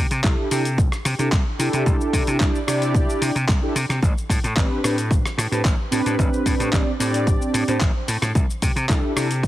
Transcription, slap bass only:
0.11 0.20 C3 loud
0.24 0.34 C2 loud
0.51 0.80 C3 medium
0.78 0.88 C2 medium
1.05 1.15 C3 medium
1.19 1.28 C3 medium
1.32 1.42 C2 loud
1.59 1.69 C3 medium
1.73 1.82 C3 medium
1.86 1.96 C2 loud
2.13 2.23 C3 loud
2.27 2.36 C3 loud
2.40 2.50 C2 medium
2.68 2.96 C3 medium
2.95 3.04 C2 medium
3.22 3.31 C3 medium
3.35 3.44 C3 medium
3.48 3.58 C2 medium
3.75 3.85 C3 loud
3.89 3.98 C3 medium
4.03 4.12 A1 medium
4.30 4.39 A2 loud
4.44 4.53 A2 loud
4.57 4.66 A1 loud
4.84 5.12 A2 medium
5.11 5.20 A1 medium
5.38 5.47 A2 medium
5.52 5.61 A2 medium
5.65 5.74 A1 loud
5.92 6.01 A2 medium
6.06 6.15 A2 medium
6.19 6.28 A1 loud
6.46 6.55 A2 medium
6.59 6.69 A2 loud
6.73 6.82 A1 loud
7.00 7.28 A2 medium
7.27 7.36 A1 medium
7.54 7.63 A2 medium
7.68 7.77 A2 medium
7.81 7.90 A1 loud
8.08 8.17 A2 medium
8.22 8.31 A2 medium
8.35 8.44 C2 loud
8.62 8.72 C3 loud
8.76 8.85 C3 loud
8.89 8.99 C2 loud
9.16 9.45 C3 medium
9.43 9.48 C2 medium

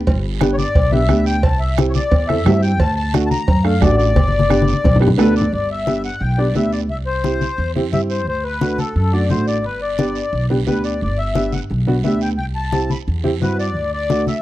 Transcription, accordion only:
0.53 0.56 C#5 medium
0.58 0.91 D5 loud
0.91 1.25 E5 loud
1.26 1.43 G5 loud
1.43 1.60 A5 medium
1.59 1.77 E5 medium
1.90 1.92 C#5 medium
1.95 2.28 D5 medium
2.28 2.61 E5 loud
2.62 2.79 G5 medium
2.79 2.94 A5 medium
2.96 3.13 A5 loud
3.26 3.29 A5 medium
3.30 3.64 A#5 loud
3.64 3.81 F5 medium
3.81 3.96 D5 medium
3.97 4.98 D5 loud
5.18 5.34 B4 loud
5.36 5.52 D5 medium
5.53 5.69 D5 medium
5.71 6.02 E5 medium
6.05 6.22 F#5 medium
6.21 6.39 G5 medium
6.38 6.54 D5 medium
6.56 6.72 E5 medium
6.72 6.80 D5 medium
6.90 6.98 E5 medium
7.06 7.71 C5 medium
7.93 8.01 E5 medium
8.11 8.26 C5 medium
8.28 8.44 C5 medium
8.44 8.80 B4 medium
8.78 8.94 A4 medium
8.96 9.13 A4 medium
9.13 9.29 D5 medium
9.30 9.46 C5 medium
9.47 9.65 D5 medium
9.65 9.81 B4 medium
9.82 10.46 D5 medium
10.67 10.83 B4 medium
10.84 11.01 D5 medium
11.02 11.18 D5 medium
11.18 11.54 E5 medium
11.53 11.60 F#5 medium
12.04 12.20 E5 medium
12.22 12.29 G5 medium
12.38 12.46 G5 medium
12.55 12.91 A5 medium
12.91 12.98 B5 medium
13.42 13.58 B4 medium
13.59 13.91 D5 medium
13.93 14.25 D5 loud
14.28 14.42 E5 medium

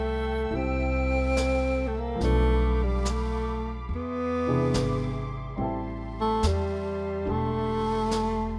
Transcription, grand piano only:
0.00 2.18 G3 soft
0.00 0.49 E4 soft
0.00 2.21 F4 soft
0.00 2.23 A4 soft
0.50 2.20 E4 soft
0.50 2.21 G4 soft
2.15 3.87 F3 soft
2.15 3.89 B3 soft
2.23 3.91 D4 soft
2.23 3.93 A4 soft
4.46 5.58 C3 soft
4.46 5.58 E3 soft
4.46 5.58 D4 soft
4.46 5.59 G#4 soft
5.56 8.59 G3 soft
5.56 8.59 C4 soft
5.56 8.59 E4 soft
5.61 7.27 A4 medium
7.25 8.59 D4 soft
7.25 8.59 G4 soft
7.25 8.59 A4 soft

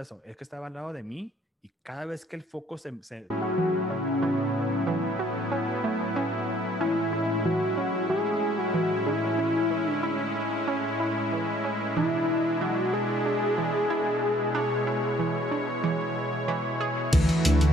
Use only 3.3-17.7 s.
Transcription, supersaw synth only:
3.30 11.93 A2 medium
3.30 6.76 F#3 medium
3.30 4.20 C#4 medium
3.30 17.09 E4 medium
4.22 6.78 B3 medium
6.81 17.09 G#3 medium
6.81 11.93 C#4 medium
11.97 17.09 B2 medium
11.97 14.52 D4 medium
14.55 17.10 C#5 medium
17.13 17.72 D3 medium
17.13 17.72 A3 medium
17.13 17.72 E4 medium
17.13 17.72 F#4 medium

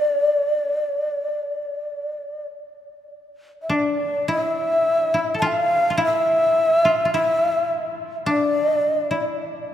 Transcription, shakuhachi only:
0.00 2.47 D5 loud
3.62 3.76 E5 medium
3.74 4.30 D5 medium
4.31 5.35 E5 medium
5.39 5.49 A5 medium
5.47 6.02 F5 loud
6.05 7.11 E5 loud
7.14 7.96 E5 medium
8.28 8.87 D5 medium
8.87 8.98 D#5 medium
8.98 9.34 D5 medium

